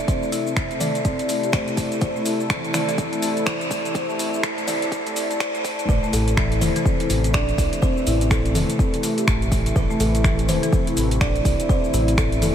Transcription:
Already playing: analog synth pad C3 A3 E4 A4
0.08 marimba C4, kalimba C5, kick, closed hi-hat, cabasa
0.22 marimba E4, cabasa
0.32 marimba E4, open hi-hat, cabasa
0.47 marimba C4, cabasa
0.56 finger snap, kick, closed hi-hat, cabasa
0.71 marimba C4, closed hi-hat, cabasa
0.80 marimba A3, kalimba D5, open hi-hat, mid tom, cabasa
0.95 closed hi-hat, cabasa
1.05 marimba C4, kick, closed hi-hat, cabasa
1.19 closed hi-hat, cabasa
1.29 marimba A3, open hi-hat, cabasa
1.43 marimba G4, closed hi-hat, cabasa
1.52 marimba A3, kalimba C5, finger snap, kick, closed hi-hat, cabasa
1.68 closed hi-hat, cabasa
1.77 marimba A3, kick, open hi-hat, cabasa
1.92 closed hi-hat, cabasa
2.01 kalimba C5, kick, closed hi-hat, cabasa
2.16 marimba A3, cabasa
2.26 open hi-hat, cabasa
2.40 cabasa
2.50 marimba E3, finger snap, kick, closed hi-hat, cabasa
2.64 closed hi-hat, cabasa
2.74 kalimba D5, finger snap, open hi-hat, mid tom, cabasa
2.88 marimba E3, closed hi-hat, cabasa
2.98 kick, closed hi-hat, cabasa
3.12 marimba A3, closed hi-hat, cabasa
3.22 open hi-hat, cabasa
3.37 closed hi-hat, cabasa
3.46 marimba E3, kalimba C5, finger snap, kick, closed hi-hat, cabasa
3.61 closed hi-hat, cabasa
3.71 kick, open hi-hat, cabasa
3.85 marimba E3, closed hi-hat, cabasa
3.94 kalimba C5, kick, closed hi-hat, cabasa
4.09 marimba A3, cabasa
4.19 open hi-hat, cabasa
4.34 cabasa
4.43 finger snap, kick, closed hi-hat, cabasa
4.58 marimba A3, closed hi-hat, cabasa
4.67 kalimba D5, open hi-hat, mid tom, cabasa
4.82 closed hi-hat, cabasa
4.92 kick, closed hi-hat, cabasa
5.06 marimba A3, closed hi-hat, cabasa
5.16 open hi-hat, cabasa
5.30 marimba A3, closed hi-hat, cabasa
5.40 kalimba C5, finger snap, kick, closed hi-hat, cabasa
5.55 marimba A3, closed hi-hat, cabasa
5.64 kick, open hi-hat, cabasa
5.79 marimba A3, closed hi-hat, cabasa
5.89 analog synth bass A1, analog synth pad C3 E3 A3 E4, kalimba B4, kick, cabasa
6.03 marimba A3, cabasa
6.13 analog synth bass A1, kalimba A4, open hi-hat, cabasa
6.28 closed hi-hat, cabasa
6.37 marimba E3, finger snap, kick, cabasa
6.52 closed hi-hat, cabasa
6.61 analog synth bass E1, kalimba C5, open hi-hat, mid tom, cabasa
6.76 marimba E3, closed hi-hat, cabasa
6.86 marimba C4, kick, cabasa
7.00 marimba E4, closed hi-hat, cabasa
7.10 analog synth bass A1, open hi-hat, cabasa
7.24 closed hi-hat, cabasa
7.34 marimba D4, kalimba D5, finger snap, kick, cabasa
7.49 closed hi-hat, cabasa
7.58 analog synth bass C2, kick, open hi-hat, cabasa
7.73 closed hi-hat, cabasa
7.82 marimba C4, kalimba C5, kick, cabasa
7.97 marimba E4, cabasa
8.07 analog synth bass A1, marimba E4, open hi-hat, cabasa
8.21 marimba C4, closed hi-hat, cabasa
8.30 kalimba A4, finger snap, kick, cabasa
8.46 marimba C4, closed hi-hat, cabasa
8.55 analog synth bass E1, marimba A3, kalimba A4, open hi-hat, mid tom, cabasa
8.70 closed hi-hat, cabasa
8.79 marimba C4, kick, cabasa
8.94 closed hi-hat, cabasa
9.03 marimba A3, open hi-hat, cabasa
9.18 marimba G4, closed hi-hat, cabasa
9.28 analog synth bass A1, marimba A3, finger snap, kick, cabasa
9.42 closed hi-hat, cabasa
9.52 marimba A3, kick, open hi-hat, cabasa
9.66 closed hi-hat, cabasa
9.76 analog synth bass A1, kalimba B4, kick, cabasa
9.90 marimba A3, cabasa
10.00 analog synth bass A1, kalimba A4, open hi-hat, cabasa
10.15 closed hi-hat, cabasa
10.24 marimba E3, finger snap, kick, cabasa
10.39 closed hi-hat, cabasa
10.49 analog synth bass E1, kalimba C5, open hi-hat, mid tom, cabasa
10.63 marimba E3, closed hi-hat, cabasa
10.73 marimba C4, kick, cabasa
10.87 marimba E4, closed hi-hat, cabasa
10.97 analog synth bass A1, open hi-hat, cabasa
11.11 closed hi-hat, cabasa
11.21 marimba D4, kalimba D5, finger snap, kick, cabasa
11.36 closed hi-hat, cabasa
11.45 analog synth bass C2, kick, open hi-hat, cabasa
11.60 closed hi-hat, cabasa
11.69 marimba C4, kalimba C5, kick, cabasa
11.84 marimba E4, cabasa
11.94 analog synth bass A1, marimba E4, open hi-hat, cabasa
12.08 marimba C4, closed hi-hat, cabasa
12.18 kalimba A4, finger snap, kick, cabasa
12.32 marimba C4, closed hi-hat, cabasa
12.42 analog synth bass E1, marimba A3, kalimba A4, open hi-hat, mid tom, cabasa

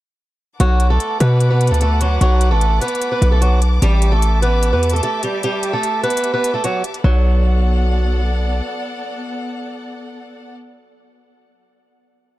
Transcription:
0.60 808-style bass B1, steel-string acoustic guitar F#3 F#4, string section B4 F#5 A5 D6, closed hi-hat
0.80 closed hi-hat
0.90 steel-string acoustic guitar A3 A4
1.00 closed hi-hat
1.20 808-style bass B2, steel-string acoustic guitar B3 B4, closed hi-hat
1.40 closed hi-hat
1.50 steel-string acoustic guitar B3 B4
1.61 closed hi-hat
1.67 808-style bass D2, steel-string acoustic guitar A4, closed hi-hat
1.72 steel-string acoustic guitar A3, closed hi-hat
1.81 steel-string acoustic guitar A3 A4, closed hi-hat
2.01 steel-string acoustic guitar F#3 F#4, closed hi-hat
2.21 808-style bass B1, steel-string acoustic guitar F#3 F#4, closed hi-hat
2.41 closed hi-hat
2.51 808-style bass A1, steel-string acoustic guitar A3 A4
2.61 closed hi-hat
2.81 steel-string acoustic guitar B3 B4, closed hi-hat
2.88 closed hi-hat
2.95 closed hi-hat
3.02 closed hi-hat
3.12 steel-string acoustic guitar B3 B4
3.22 808-style bass B1, closed hi-hat
3.31 steel-string acoustic guitar A3 A4
3.41 steel-string acoustic guitar F#3 F#4, closed hi-hat
3.62 closed hi-hat
3.82 808-style bass A1, steel-string acoustic guitar G3 G4, string section G4 E5, closed hi-hat
4.02 closed hi-hat
4.12 steel-string acoustic guitar A3 A4
4.22 closed hi-hat
4.42 steel-string acoustic guitar B3 B4, closed hi-hat
4.63 closed hi-hat
4.73 808-style bass E2, steel-string acoustic guitar B3 B4
4.83 closed hi-hat
4.90 steel-string acoustic guitar A4, closed hi-hat
4.94 steel-string acoustic guitar A3, closed hi-hat
5.03 steel-string acoustic guitar A3 A4, closed hi-hat
5.23 steel-string acoustic guitar G3 G4, closed hi-hat
5.43 steel-string acoustic guitar G3 G4, closed hi-hat
5.63 closed hi-hat
5.73 steel-string acoustic guitar A3 A4
5.83 closed hi-hat
6.03 steel-string acoustic guitar B3 B4, closed hi-hat
6.10 closed hi-hat
6.17 closed hi-hat
6.24 closed hi-hat
6.34 steel-string acoustic guitar B3 B4
6.44 closed hi-hat
6.54 steel-string acoustic guitar A3 A4
6.64 steel-string acoustic guitar F#3 F#4, closed hi-hat
6.84 closed hi-hat
6.94 closed hi-hat
7.04 808-style bass B1, steel-string acoustic guitar F#3, string section B3 A4 D5 F#5

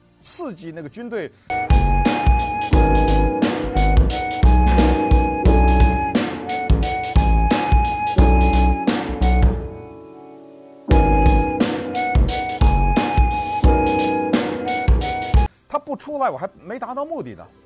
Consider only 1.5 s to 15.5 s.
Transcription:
Already playing: upright piano G#2 F#3 B3 C#4 D#4 A#4, flute F#5
1.69 analog synth bass F#1, flute G#5, kick, closed hi-hat
2.05 snare, closed hi-hat
2.27 kick
2.39 closed hi-hat
2.61 closed hi-hat
2.71 analog synth bass G#1, upright piano G#2 F#3 B3 C#4, flute G#5, kick, closed hi-hat
2.76 upright piano D#4 A#4
2.95 closed hi-hat
3.07 analog synth bass G#1, closed hi-hat
3.42 snare, closed hi-hat
3.63 analog synth bass G#1
3.74 analog synth bass G#1, flute F#5, closed hi-hat
3.97 kick
4.10 flute F#5, closed hi-hat
4.31 closed hi-hat
4.43 analog synth bass B1, flute G#5, kick, closed hi-hat
4.66 snare
4.75 upright piano G#2 F#3 B3 C#4 D#4 A#4, snare, closed hi-hat
5.11 kick, closed hi-hat
5.43 analog synth bass B1, upright piano F#3 C#4 D4, kick
5.47 upright piano E4 A4, flute G#5, closed hi-hat
5.68 closed hi-hat
5.80 kick, closed hi-hat
6.15 snare, closed hi-hat
6.47 flute F#5, closed hi-hat
6.70 analog synth bass A1, kick
6.82 flute F#5, closed hi-hat
7.03 closed hi-hat
7.15 analog synth bass A1, flute G#5, kick, closed hi-hat
7.50 snare, closed hi-hat
7.72 kick
7.84 closed hi-hat
8.07 closed hi-hat
8.16 analog synth bass B1, upright piano F#3 C#4 D4, flute G#5, kick, closed hi-hat
8.20 upright piano E4 A4
8.41 closed hi-hat
8.53 analog synth bass B1, closed hi-hat
8.87 snare, closed hi-hat
9.08 analog synth bass B1
9.21 analog synth bass B1, flute F#5, closed hi-hat
9.43 kick
10.88 analog synth bass G#1, upright piano G#2 F#3 B3 C#4, kick
10.92 upright piano D#4 A#4, flute G#5, closed hi-hat
11.26 kick, closed hi-hat
11.60 snare, closed hi-hat
11.94 flute F#5, closed hi-hat
12.15 analog synth bass F#1, kick
12.28 flute F#5, closed hi-hat
12.49 closed hi-hat
12.60 analog synth bass F#1, flute G#5, kick, closed hi-hat
12.96 snare, closed hi-hat
13.18 kick
13.30 open hi-hat
13.62 upright piano G#2 F#3 B3 C#4, flute G#5, kick, closed hi-hat
13.67 upright piano D#4 A#4
13.86 closed hi-hat
13.99 closed hi-hat
14.33 snare, closed hi-hat
14.65 flute F#5, closed hi-hat
14.88 kick
15.01 flute F#5, closed hi-hat
15.22 closed hi-hat
15.34 flute G#5, kick, closed hi-hat

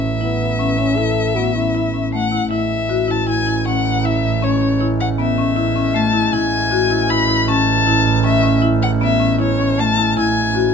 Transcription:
Already playing: double bass A1, violin E5
0.21 french horn B3, marimba E4
0.59 marimba C#4
0.78 marimba C#4, french horn C#4
0.97 marimba E4, french horn A4
1.35 marimba B3, french horn F#4
1.55 marimba C#4, french horn E4
1.75 marimba E4
1.94 marimba C#4
2.13 marimba A3, violin F#5
2.32 marimba E4
2.50 double bass A1, woodwind section G#3 A3 C#4, marimba E4, violin E5
2.89 marimba F#4
3.08 marimba E4, violin A5
3.27 marimba E4, violin G#5
3.47 marimba E4
3.65 marimba C#4, violin F#5
4.04 marimba E4, violin E5
4.43 marimba C#4, violin C#5
4.61 marimba C#4
4.81 marimba E4
5.00 violin F#5
5.18 marimba B3, violin E5
5.38 marimba C#4
5.56 marimba E4
5.76 marimba C#4
5.94 marimba A3, violin A5
6.13 marimba E4
6.33 double bass A1, marimba E4, violin G#5
6.71 marimba F#4
6.91 marimba E4
7.09 marimba E4, violin B5
7.28 marimba E4
7.48 marimba C#4, violin A5
7.87 marimba E4
8.24 marimba C#4, violin E5
8.43 marimba C#4
8.62 marimba E4
8.82 violin F#5
9.01 marimba B3, violin E5
9.20 marimba C#4
9.39 marimba E4, violin C#5
9.59 marimba C#4
9.78 marimba A3, violin A5
9.98 marimba E4
10.16 double bass A1, marimba E4, violin G#5
10.55 marimba F#4

